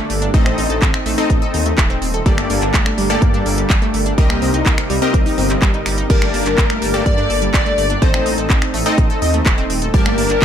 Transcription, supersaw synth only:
0.00 0.31 A#3 medium
0.00 0.31 G4 medium
0.00 0.31 A4 medium
0.00 0.31 D5 loud
0.34 1.15 C4 medium
0.34 1.15 D#4 medium
0.34 1.15 A4 medium
0.34 1.15 D#5 loud
1.18 2.23 C4 medium
1.18 2.23 D#4 medium
1.18 2.23 A4 medium
1.18 2.23 D#5 loud
2.26 3.07 A#3 medium
2.26 3.07 G4 medium
2.26 3.07 A4 medium
2.26 3.07 D5 loud
3.10 4.15 A#3 medium
3.10 4.15 G4 medium
3.10 4.15 A4 medium
3.10 4.15 D5 loud
4.18 4.99 C4 medium
4.18 4.99 G4 medium
4.18 4.99 A#4 medium
4.18 4.99 D#5 loud
5.02 6.07 C4 medium
5.02 6.07 G4 medium
5.02 6.07 A#4 medium
5.02 6.07 D#5 loud
6.10 6.91 A#3 medium
6.10 6.91 G4 medium
6.10 6.91 D5 loud
6.10 6.91 A5 medium
6.94 7.99 A#3 loud
6.94 7.99 G4 medium
6.94 7.99 A4 medium
6.94 7.99 D5 loud
8.02 8.83 C4 medium
8.02 8.83 D#4 medium
8.02 8.83 A4 medium
8.02 8.83 D#5 loud
8.86 9.91 C4 loud
8.86 9.91 D#4 medium
8.86 9.91 A4 medium
8.86 9.91 D#5 loud
9.94 10.45 A#3 medium
9.94 10.45 G4 medium
9.94 10.45 D5 loud
9.94 10.45 A5 medium

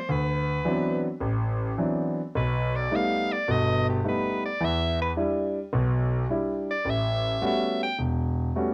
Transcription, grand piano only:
0.09 0.58 D2 medium
0.65 1.05 E3 medium
0.65 1.05 F#3 medium
0.65 1.06 B3 soft
0.65 1.06 C4 medium
0.65 1.06 D4 medium
1.20 1.70 A1 medium
1.78 2.19 E3 medium
1.78 2.18 F#3 soft
1.78 2.19 B3 soft
1.78 2.19 C4 soft
1.78 2.19 D4 medium
2.35 2.84 B1 medium
2.91 3.32 G3 medium
2.91 3.32 A3 soft
2.91 3.32 B3 soft
2.91 3.32 D#4 medium
3.48 3.97 G1 medium
3.48 3.97 B2 medium
4.04 4.44 G3 medium
4.04 4.45 A3 soft
4.04 4.45 B3 soft
4.04 4.45 D#4 medium
4.60 5.10 E2 medium
4.60 5.10 E3 medium
5.17 5.57 G3 medium
5.17 5.57 D4 medium
5.17 5.57 E4 medium
5.73 6.22 B1 medium
5.73 6.22 B2 medium
6.29 6.70 G3 medium
6.29 6.70 D4 soft
6.29 6.70 E4 medium
6.85 7.35 A1 medium
7.42 7.82 G3 medium
7.42 7.82 A3 soft
7.42 7.82 B3 medium
7.42 7.82 C#4 soft
7.42 7.83 F#4 medium
7.99 8.48 E1 medium
8.56 8.73 G3 soft
8.56 8.73 A3 soft
8.56 8.73 B3 soft
8.56 8.73 C#4 soft
8.56 8.73 F#4 medium

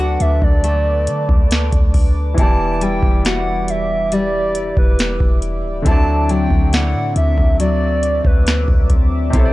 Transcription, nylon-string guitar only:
0.00 2.38 D3 medium
0.00 0.63 A3 medium
0.00 2.46 F#4 medium
0.64 2.47 A3 medium
2.38 5.86 E3 medium
2.81 4.11 G3 medium
3.25 6.72 F#4 medium
4.12 5.94 G3 medium
5.86 9.36 D3 medium
6.29 7.58 F#3 medium
6.73 9.52 E4 medium
7.60 9.42 F#3 medium
9.33 9.52 C3 medium

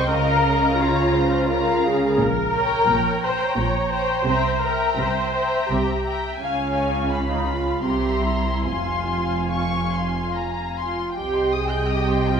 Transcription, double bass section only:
0.11 2.15 C#2 medium
2.19 2.78 A#1 medium
2.88 3.45 A#1 medium
3.56 4.14 A#1 medium
4.25 4.86 C2 medium
4.97 5.59 C2 medium
5.70 6.28 C2 medium
6.38 7.80 C#2 soft
7.84 8.65 C2 soft
8.67 10.96 F1 soft
11.17 12.39 C2 soft

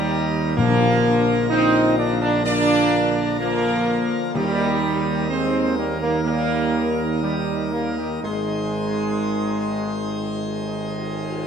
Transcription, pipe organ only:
0.00 0.54 D#3 medium
0.00 0.56 A#3 medium
0.00 0.54 D#4 medium
0.00 0.56 A#4 medium
0.58 4.35 D3 medium
0.58 4.35 F3 medium
0.58 4.31 A#3 medium
0.58 4.31 A#4 medium
4.35 8.22 D#3 medium
4.35 8.20 A#3 medium
4.35 8.22 D#4 medium
4.35 8.20 A#4 medium
8.24 11.46 D#3 medium
8.24 11.46 G#3 medium
8.24 11.46 D#4 medium
8.24 11.46 C5 medium

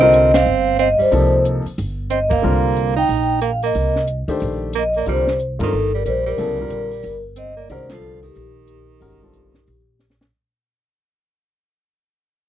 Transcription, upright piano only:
0.00 0.29 D3 medium
0.00 0.29 G3 soft
0.00 0.29 C4 soft
0.00 0.30 F4 medium
0.00 0.30 A#4 medium
1.12 1.61 C3 medium
1.12 1.61 F3 medium
1.12 1.61 A#3 medium
1.12 1.62 D#4 medium
1.12 1.62 A4 medium
2.42 2.92 D3 medium
2.42 2.93 G3 medium
2.42 2.93 C4 medium
2.42 2.93 F4 medium
2.42 2.93 A#4 medium
4.28 4.71 D#3 medium
4.28 4.71 A3 medium
4.28 4.71 D4 medium
4.28 4.72 G4 medium
4.28 4.72 C5 medium
5.06 5.25 D3 medium
5.06 5.25 G3 medium
5.06 5.25 C4 soft
5.06 5.26 F4 medium
5.06 5.26 A#4 medium
5.59 5.71 D3 medium
5.59 5.71 G3 medium
5.59 5.71 C4 medium
5.59 5.71 F4 medium
5.59 5.72 A#4 medium
6.37 6.56 C#3 medium
6.37 6.57 F#3 medium
6.37 6.57 B3 medium
6.37 6.57 E4 medium
6.37 6.57 A4 medium
6.59 6.88 D3 medium
6.59 6.88 G3 soft
6.59 6.89 C4 soft
6.59 6.89 F4 soft
6.59 6.89 A#4 medium
7.69 7.88 D#3 medium
7.69 7.89 G#3 medium
7.69 7.89 C#4 medium
7.69 7.89 F#4 medium
7.69 7.89 A#4 medium
7.91 8.19 D3 medium
7.91 8.19 G3 soft
7.91 8.20 C4 medium
7.91 8.20 F4 medium
7.91 8.20 A4 medium
9.00 9.19 D#3 medium
9.00 9.19 G#3 soft
9.00 9.20 C#4 medium
9.00 9.20 F#4 medium
9.00 9.20 A#4 medium
9.22 9.51 D3 soft
9.22 9.51 G3 soft
9.22 9.51 C4 soft
9.22 9.51 F4 soft
9.22 9.51 A4 medium

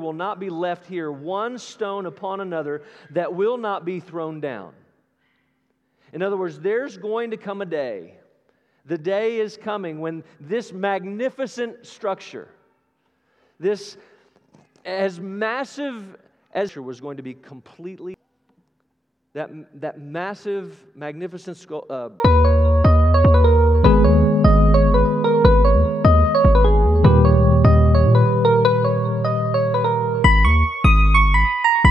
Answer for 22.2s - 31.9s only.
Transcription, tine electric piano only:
23.83 27.00 D#3 medium
23.83 27.00 G#3 medium
23.83 27.01 B3 medium
23.83 27.01 G#4 medium
27.03 30.21 A#2 medium
27.03 30.20 D#3 medium
27.03 30.20 G3 medium
27.03 30.21 G4 medium

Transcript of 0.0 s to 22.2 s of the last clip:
will not be left here one stone upon another that will not be thrown down. In other words, there's going to come a day, the day is coming when this magnificent structure, this as massive as was going to be completely that, that massive, magnificent uh,